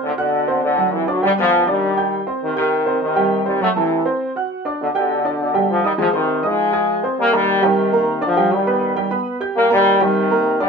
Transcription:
<<
  \new Staff \with { instrumentName = "Upright piano" } { \time 4/4 \key c \minor \tempo 4 = 202 <c' c'' c'''>8 <fis' fis'' fis'''>4 <c' c'' c'''>4 <fis fis' fis''>4 <d' d'' d'''>8 | <g g' g''>8 <b b' b''>4 <d' d'' d'''>4 <g' g'' g'''>4 <c' c'' c'''>8~ | <c' c'' c'''>8 <g' g'' g'''>4 <c' c'' c'''>4 <g g' g''>4 <c' c'' c'''>8 | <fis fis' fis''>8 <a a' a''>4 <c' c'' c'''>4 <fis' fis'' fis'''>4 <d' d'' d'''>8~ |
<d' d'' d'''>8 <g' g'' g'''>4 <d' d'' d'''>4 <g g' g''>4 <ees' ees'' ees'''>8 | <aes aes' aes''>8 <c' c'' c'''>4 <ees' ees'' ees'''>4 <aes' aes'' aes'''>4 <c' c'' c'''>8 | r8 <bes bes' bes''>4 <g g' g''>4 <bes bes' bes''>4 <d' d'' d'''>8 | <g g' g''>4 <b b' b''>4 <g g' g''>8 <b b' b''>4 <g' g'' g'''>8~ |
<g' g'' g'''>8 <bes bes' bes''>4 <g g' g''>4 <bes bes' bes''>4 <d' d'' d'''>8 | }
  \new Staff \with { instrumentName = "Trombone section" } { \clef bass \time 4/4 \key c \minor <a, d>8 <b, d>4. <a, d>4 <c e>8 <d fis>8 | <d g>8 <d f>4 <ees g>2 r8 | <c ees>8 <c ees>4. <c ees>4. <ees g>8 | <fis a>8 <c e>4 r2 r8 |
<b, d>8 <b, d>4. <b, d>4 <d f>8 <ees g>8 | <c f>8 <c ees>4 <f aes>2 r8 | <g bes>8 <ees g>4 <c ees>2 <d f>8~ | <d f>8 <ees g>2 r4. |
<g bes>8 <ees g>4 <c ees>2 <d g>8 | }
>>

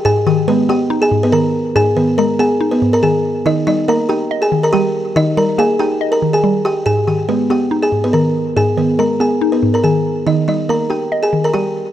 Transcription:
<<
  \new Staff \with { instrumentName = "Kalimba" } { \time 4/4 \key gis \minor \tempo 4 = 141 <gis' gis''>8 <g' g''>8 <b b'>8 <g' g''>8. <gis' gis''>8 <b b'>16 <ais' ais''>8 r8 | <gis' gis''>8 <b b'>8 <ais' ais''>8 <gis' gis''>8. <b b'>8 <ais' ais''>16 <gis' gis''>8 r8 | <dis' dis''>8 <dis' dis''>8 <ais' ais''>8 <g' g''>8. <gis' gis''>8 <ais' ais''>16 <g' g''>8 r8 | <dis' dis''>8 <ais' ais''>8 <gis' gis''>8 <g' g''>8. <ais' ais''>8 <gis' gis''>8. <g' g''>8 |
<gis' gis''>8 <g' g''>8 <b b'>8 <g' g''>8. <gis' gis''>8 <b b'>16 <ais' ais''>8 r8 | <gis' gis''>8 <b b'>8 <ais' ais''>8 <gis' gis''>8. <b b'>8 <ais' ais''>16 <gis' gis''>8 r8 | <dis' dis''>8 <dis' dis''>8 <ais' ais''>8 <g' g''>8. <gis' gis''>8 <ais' ais''>16 <g' g''>8 r8 | }
  \new Staff \with { instrumentName = "Synth pluck" } { \clef bass \time 4/4 \key gis \minor gis,8 dis8 gis8 b8 dis'8 gis,8 dis4 | gis,8 dis8 gis8 b8 dis'8 gis,8 dis4 | dis8 g8 ais8 dis'8 dis''8 dis8 g4 | dis8 g8 ais8 dis'8 dis''8 dis8 g4 |
gis,8 dis8 gis8 b8 dis'8 gis,8 dis4 | gis,8 dis8 gis8 b8 dis'8 gis,8 dis4 | dis8 g8 ais8 dis'8 dis''8 dis8 g4 | }
>>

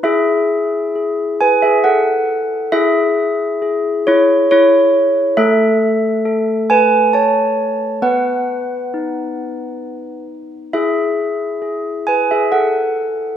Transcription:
\new Staff \with { instrumentName = "Handbells" } { \time 3/4 \key e \major \tempo 4 = 67 << { <gis' e''>4. <b' gis''>16 <gis' e''>16 <a' fis''>4 | <gis' e''>4. <e' cis''>8 <e' cis''>4 | <a' e''>4. <b' gis''>8 <cis'' a''>4 | <b' fis''>2~ <b' fis''>8 r8 |
<gis' e''>4. <b' gis''>16 <gis' e''>16 <a' fis''>4 | } \\ { e'4 gis'2 | e'4 gis'2 | a4 a'2 | b4 dis'2 |
e'4 gis'2 | } >> }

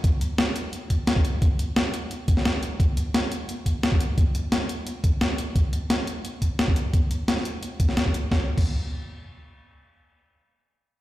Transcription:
\new DrumStaff \with { instrumentName = "Drums" } \drummode { \time 4/4 \tempo 4 = 174 <hh bd>8 hh8 <hh sn>8 hh8 hh8 <hh bd>8 <hh sn>16 bd16 hh8 | <hh bd>8 hh8 <hh sn>8 hh8 hh8 <hh bd>16 sn16 <hh sn>8 hh8 | <hh bd>8 hh8 <hh sn>8 hh8 hh8 <hh bd>8 <hh sn>16 bd16 hh8 | <hh bd>8 hh8 <hh sn>8 hh8 hh8 <hh bd>8 <hh sn>8 hh8 |
<hh bd>8 hh8 <hh sn>8 hh8 hh8 <hh bd>8 <hh sn>16 bd16 hh8 | <hh bd>8 hh8 <hh sn>16 sn16 hh8 hh8 <hh bd>16 sn16 <hh sn>16 bd16 hh8 | <bd sn>8. <cymc bd>16 r4 r4 r4 | r4 r4 r4 r4 | }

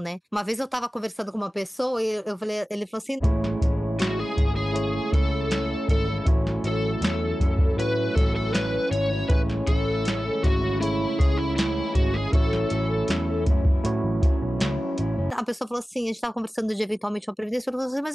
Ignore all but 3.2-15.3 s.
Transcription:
<<
  \new Staff \with { instrumentName = "Electric slide guitar" } { \time 4/4 \key a \major \tempo 4 = 79 r4 fis'16 gis'8 gis'8. a'4 a'8 | r8 a'4. b'8 a'16 a'16 b'8 cis''8 | b'8 a'4 fis'8 e'8 gis'16 e'16 e'8 fis'16 gis'16 | a'4. r2 r8 | }
  \new Staff \with { instrumentName = "Tine electric piano" } { \time 4/4 \key a \major <a e' gis' cis''>4. r8 <a e' cis'' gis''>4. r8 | <a e' fis' cis''>4. r8 <a e' fis' cis''>4. r8 | <a e' cis'' gis''>4. r8 <a e' gis' cis''>4. r8 | <a e' fis' cis''>4. r8 <a e' fis' cis''>4. r8 | }
  \new Staff \with { instrumentName = "Clean electric guitar" } { \time 4/4 \key a \major <a, gis cis' e'>8 <a, gis cis' e'>8 <a, gis cis' e'>16 <gis cis' e'>16 <a, gis cis' e'>16 <gis cis' e'>8. <a, cis' e'>8 <a, cis' e'>8 <a, gis cis' e'>16 <gis cis' e'>16 | <a, fis cis' e'>8 <a, fis cis' e'>8 <a, fis cis' e'>16 <fis cis' e'>16 <a, fis cis' e'>16 <fis cis' e'>8. <a, fis cis' e'>8 <a, fis cis' e'>8 <a, fis cis' e'>16 <fis cis' e'>16 | <a, gis cis' e'>8 <a, cis' e'>8 <a, gis cis' e'>16 <gis cis' e'>16 <a, gis cis' e'>16 <gis cis' e'>8. <a, gis cis' e'>8 <a, gis cis' e'>8 <a, gis cis' e'>16 <gis cis' e'>16 | <a, fis cis' e'>8 <a, fis cis' e'>8 <a, fis cis' e'>16 <fis cis' e'>16 <a, fis cis' e'>16 <fis cis' e'>8. <a, fis cis' e'>8 <a, fis cis' e'>8 <a, fis cis' e'>16 <fis cis' e'>16 | }
  \new Staff \with { instrumentName = "Ambient pad" } { \clef bass \time 4/4 \key a \major << { cis'1~ | cis'1~ | cis'1~ | cis'1 | } \\ { <cis e>1 | <e fis>1 | <cis e>1 | <e fis>1 | } >> }
  \new Staff \with { instrumentName = "Picked electric bass" } { \clef bass \time 4/4 \key a \major a,,8 a,,4 gis,,4 cis,4 gis,,8 | a,,8 a,,8 e,8 fis,8 a,8 a,,4 gis,,8 | a,,8 a,,4 gis,,4 cis,4 gis,,8 | a,,8 a,,8 e,8 fis,8 a,16 a,,16 r16 b,,16 cis,16 r16 a,,16 fis,,16 | }
  \new DrumStaff \with { instrumentName = "Drums" } \drummode { \time 4/4 <hh bd>16 sn16 <hh bd>8 <hh sn>8 <hh bd>8 hh8 <hh bd>8 <hh sn>8 <hh bd>8 | <hh bd>16 sn16 hh8 <hh sn>8 <hh bd>16 bd16 hh8 <hh bd>8 <hh sn>8 hh8 | <hh bd>16 sn16 <hh bd>8 <hh sn>8 <hh bd>8 hh8 <hh bd>8 <hh sn>8 <hh bd>8 | <hh bd>16 sn16 hh8 <hh sn>8 <hh bd>16 bd16 hh8 <hh bd>8 <hh sn>8 hh8 | }
>>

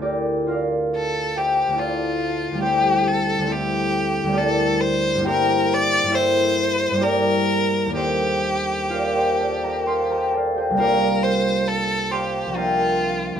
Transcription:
<<
  \new Staff \with { instrumentName = "Harp" } { \time 3/4 \key d \minor \tempo 4 = 68 << { <g' a' bes' d''>8 <f' bes' d'' f''>4 <g' c'' e'' g''>8 <a' d'' f'' a''>4 | <g' c'' e'' g''>4 <a' c'' e''>4 <g' bes' d''>4 | <g' c'' e'' g''>4 <a' c'' e''>4 <g' bes' d''>4 | <a' c'' ees''>4 <f' bes' d'' f''>16 <g' c'' ees'' g''>16 <a' d'' f'' a''>16 <bes' ees'' g'' bes''>16 <c'' f'' a'' c'''>16 <bes' ees'' g'' bes''>16 <a' d'' f'' a''>16 <g' c'' ees'' g''>16 |
<f' bes' d'' f''>4. <c'' f'' a'' c'''>8 <bes' e'' g'' bes''>4 | } \\ { f'2. | r2. | r2. | r2. |
r2. | } >> }
  \new Staff \with { instrumentName = "Harp" } { \time 3/4 \key d \minor <d, a d' e'>2 <d, a d' e'>4 | <d, g a c' e'>4 <d, g a c' e'>4 <d, g a c' e'>4 | <g, g bes e'>4 <g, g bes e'>4 <g, g bes e'>4 | <ees, g bes d'>2. |
<c, g bes d'>2 <c, f g bes d'>4 | }
  \new Staff \with { instrumentName = "Violin" } { \time 3/4 \key d \minor r4 a'8 g'8 f'4 | g'8 a'8 g'4 a'8 c''8 | bes'8 d''8 c''4 bes'4 | g'2~ g'8 r8 |
bes'8 c''8 a'8 g'8 f'4 | }
>>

